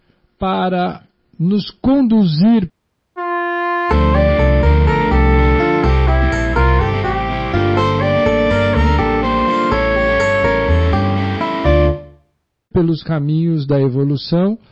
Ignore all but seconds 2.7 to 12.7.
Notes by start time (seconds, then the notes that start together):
3.18 F4
3.91 D2 D3 F3 A3 D4 A4 C5
4.15 G4 D5
4.27 F3 A3 D4
4.39 C2 A4
4.63 D2 D3 F3 A3 D4 A#4
4.87 A1 A4 A#4
5.00 F3 A3 D4
5.11 C2 G4 A4
5.36 D3 F3 A3 D4
5.59 D3 F3 A3 D4 F4
5.84 C2 C3 G3 C4 E4 G4 A4
6.08 E4 G4
6.21 G3 C4 E4
6.32 A#1 A4
6.56 C2 C3 G3 C4 E4 F4 A#4
6.80 G1 G4 A4
6.93 G3 C4 E4
7.04 A1 G4
7.29 C3 G3 C4 E4
7.53 G1 G3 A#3 D4 F4 A4
7.77 G2 D3 G3 A#3 D4 A4 C5
8.01 G4 D5
8.14 G3 A#3 D4 A4
8.26 A1 A4
8.50 G1 G3 A#3 D4 A4 A#4
8.75 D2 A4 A#4
8.87 G3 A#3 D4 A4
8.99 A1 G4 A4
9.23 G3 A#3 D4 A4 C5
9.47 G3 A#3 D4 F4 A4
9.71 A1 A2 E3 G3 C#4 E4 A4 C#5
9.96 G4
10.08 G3 C#4 E4 A4
10.20 G1 A4
10.44 A1 G3 C#4 E4 A4 A#4
10.68 E2 A4
10.80 G3 C#4 E4 A4
10.92 G2 G4
11.15 G3 C#4 E4 A4
11.40 G3 C#4 E4 A4
11.65 D2 D3 A3 D4 F4 A4 D5